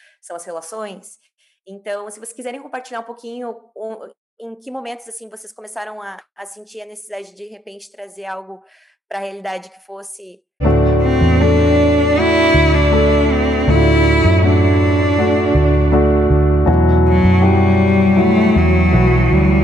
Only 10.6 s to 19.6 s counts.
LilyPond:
<<
  \new Staff \with { instrumentName = "Grand piano" } { \time 4/4 \key d \mixolydian \tempo 4 = 80 <a d' fis'>4 <a d' a'>4 <a d' fis'>4 <a d' a'>4 | <a d' f' fis'>4 <a d' fis'>4 <a d' fis'>4 <a d' fis'>4 | <fis e' fis'>4 <e' fis' g'>4 <fis e' fis'>4 <e e' fis'>4 | }
  \new Staff \with { instrumentName = "Grand piano" } { \clef bass \time 4/4 \key d \mixolydian a,4. r2 r8 | a,4. r2 r8 | b,4. r2 r8 | }
  \new Staff \with { instrumentName = "Cello" } { \time 4/4 \key d \mixolydian r8 c'8 d'4 e'8. d'8. c'8 | e'4 d'2 r4 | r8 fis8 g4 a8 fis4 g8 | }
  \new Staff \with { instrumentName = "Fingered electric bass" } { \clef bass \time 4/4 \key d \mixolydian d,8. e,4.~ e,16 d,4. | d,8. fis,4.~ fis,16 d,4 d,8 | e,8. fis,4.~ fis,16 e,8 b,,8 d,8 | }
>>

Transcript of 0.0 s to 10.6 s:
são as relações. Então, se vocês quiserem compartilhar um pouquinho um, em que momentos assim vocês começaram a, a sentir a necessidade de de repente trazer algo para a realidade que fosse